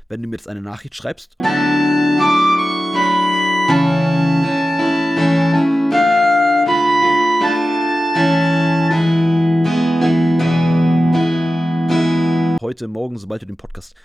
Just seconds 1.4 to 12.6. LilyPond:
<<
  \new Staff \with { instrumentName = "Accordion" } { \time 3/4 \key e \mixolydian \tempo 4 = 80 a''4 d'''8 cis'''8 b''4 | a''2~ a''8 r8 | f''4 b''4 a''4~ | a''4 r2 |
r2. | }
  \new Staff \with { instrumentName = "Steel-string acoustic guitar" } { \time 3/4 \key e \mixolydian <d fis a d' e'>4 <fis a d' e'>4 <fis a d' e'>4 | <cis e a cis' e'>4 <e a cis' e'>8 <a cis' e'>8 <e a cis' e'>8 <a cis' e'>8 | <d a d' f'>4 <d a d' f'>8 <a d' f'>8 <d a d' f'>4 | <e a cis' e'>4 <e gis b e'>4 <e gis b e'>8 <e gis b e'>8 |
<e, b, e gis b e'>4 <e gis b e'>4 <e gis b e'>4 | }
>>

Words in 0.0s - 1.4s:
wenn du mir jetzt eine Nachricht schreibst.